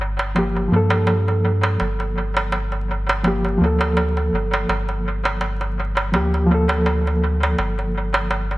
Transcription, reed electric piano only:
0.35 F3 A#3 G4
0.68 F3 A#3
0.76 A4
3.23 F3 A#3
3.28 G4
3.58 F3 A#3
3.66 A4
6.12 F3 A#3 G4
6.47 F3 A#3
6.54 A4

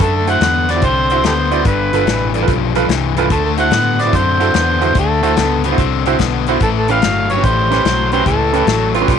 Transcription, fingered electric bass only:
0.00 F#2
0.41 E2
0.83 C2
1.24 D2
1.65 G1
2.06 A1
2.48 B1
2.89 C2
3.30 D2
3.71 A2
4.13 F#2
4.54 E2
4.96 D2
5.37 C#2
5.78 C2
6.20 B1
6.61 A1
7.02 G1
7.44 A1
7.85 B1
8.26 C#2
8.67 A1
9.08 B1

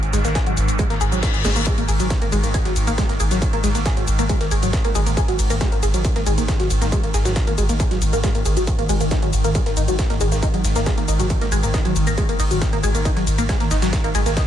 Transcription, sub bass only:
0.03 G#1
0.13 G#1
0.25 G#1
0.46 G#1
0.57 G#1
0.68 G#1
0.90 G#1
1.01 G#1
1.12 G#1
1.34 G#1
1.45 G#1
1.56 G#1
1.78 G#1
1.89 G#1
2.00 G#1
2.22 G#1
2.32 G#1
2.44 G#1
2.65 G#1
2.76 G#1
2.87 G#1
3.09 G#1
3.20 G#1
3.31 G#1
3.53 G#1
3.64 G#1
3.75 G#1
3.97 G#1
4.08 G#1
4.19 G#1
4.41 G#1
4.51 G#1
4.63 G#1
4.85 G#1
4.95 G#1
5.07 G#1
5.28 G#1
5.39 G#1
5.50 G#1
5.72 G#1
5.83 G#1
5.94 G#1
6.16 G#1
6.27 G#1
6.38 G#1
6.60 G#1
6.70 G#1
6.82 G#1
7.04 G#1
7.14 G#1
7.25 G#1
7.47 G#1
7.58 G#1
7.69 G#1
7.91 G#1
8.02 G#1
8.13 G#1
8.35 G#1
8.45 G#1
8.57 G#1
8.79 G#1
8.89 G#1
9.01 G#1
9.22 G#1
9.33 G#1
9.44 G#1
9.66 G#1
9.77 G#1
9.88 G#1
10.10 G#1
10.21 G#1
10.32 G#1
10.54 G#1
10.64 G#1
10.76 G#1
10.98 G#1
11.08 G#1
11.19 G#1
11.41 G#1
11.52 G#1
11.63 G#1
11.85 G#1
11.96 G#1
12.07 G#1
12.29 G#1
12.40 G#1
12.51 G#1
12.73 G#1
12.83 G#1
12.95 G#1
13.17 G#1
13.27 G#1
13.38 G#1
13.60 G#1
13.71 G#1
13.82 G#1
14.04 G#1
14.15 G#1
14.26 G#1

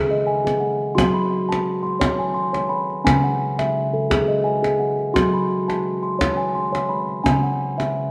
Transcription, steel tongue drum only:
Already playing: C#3 G#4 A4
0.11 D#5
0.27 G#5
0.45 G#4
0.60 F#5
0.95 F#3 F#4 C6
1.14 B5
1.49 A5
1.83 C6
2.00 C#5
2.19 G#5
2.34 C6
2.53 C#5
2.69 B5
3.04 C#3 C#4 G#5
3.24 F#5
3.59 E5
3.93 A4
4.10 G#4
4.28 D#5
4.44 G#5
4.63 G#4
4.80 F#5
5.14 F#3 F#4 C6
5.34 B5
5.68 A5
6.03 C6
6.19 C#5
6.37 G#5
6.55 C6
6.72 C#5
6.89 B5
7.24 C#3 C#4 G#5
7.43 F#5
7.78 E5

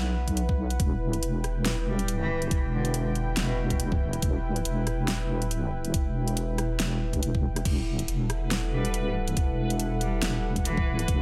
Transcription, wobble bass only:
Already playing: B1
0.80 E1
1.23 E1
2.51 E1
3.37 E1
4.23 E1
4.65 E1
5.94 E1
6.80 E1
7.22 E1
7.65 E1
8.08 E1
9.37 E1
10.23 E1
10.82 D#1
11.08 E1

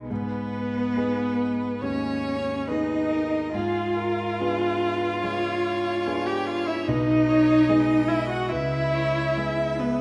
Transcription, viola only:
0.10 B3
1.83 C#4
2.69 D#4
3.53 F4
6.27 G4
6.46 F4
6.67 E4
6.86 D#4
8.08 E4
8.29 F#4
8.49 E4
9.80 B3

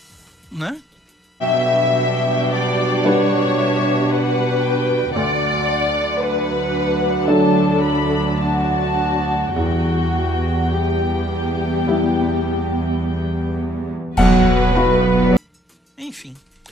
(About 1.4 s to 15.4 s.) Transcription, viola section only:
Already playing: G3 D4
5.14 F#3 D4
9.55 G3 B3
14.17 B4
15.31 D5

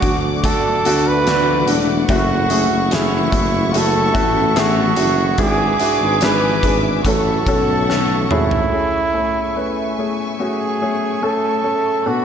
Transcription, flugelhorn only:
Already playing: F#4
0.46 A4
1.08 B4
2.12 F#4
2.95 E4
3.77 A4
4.60 F#4
5.42 G#4
6.24 B4
7.07 A4
8.32 E4
10.41 G#4
11.24 A4
12.07 F#4

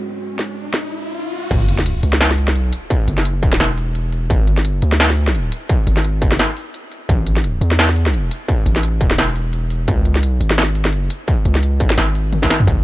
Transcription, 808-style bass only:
1.51 F#1
2.03 C#2
2.52 C2
3.08 F#1
3.60 E1
4.30 G#1
4.66 G1
4.83 D2
5.87 G#1
6.23 G1
7.09 A1
7.61 E2
8.66 A1
9.18 E1
9.88 C#2
10.24 C2
10.40 G#1
10.88 G1
11.45 C#2
11.98 G#1
12.67 F#1

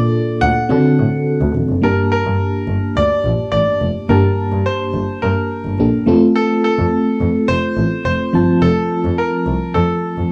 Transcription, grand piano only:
Already playing: D5
0.41 F#5
1.84 A#4
2.12 A#4
2.97 D5
3.52 D5
4.09 A#4
4.66 C5
5.22 A#4
6.36 A4
6.64 A4
7.48 C5
8.05 C5
8.62 A4
9.18 A#4
9.74 A4

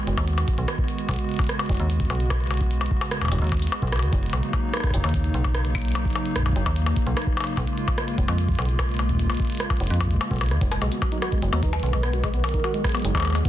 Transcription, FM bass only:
0.07 F#1
0.17 D#2
0.58 B1
1.09 B1
1.69 F#1
1.80 D#2
2.10 B1
3.32 F#1
3.42 D#2
3.82 B1
4.03 D#2
4.13 F#1
4.33 B1
4.94 F#1
5.04 D#2
5.34 B1
6.56 F#1
6.66 D#2
7.07 B1
7.57 B1
8.18 F1
8.28 F2
8.59 B1
9.80 F1
9.90 F2
10.31 B1
10.51 D#2
10.61 F1
10.82 B1
11.42 F#1
11.53 D#2
11.83 B1
13.05 F#1
13.15 D#2

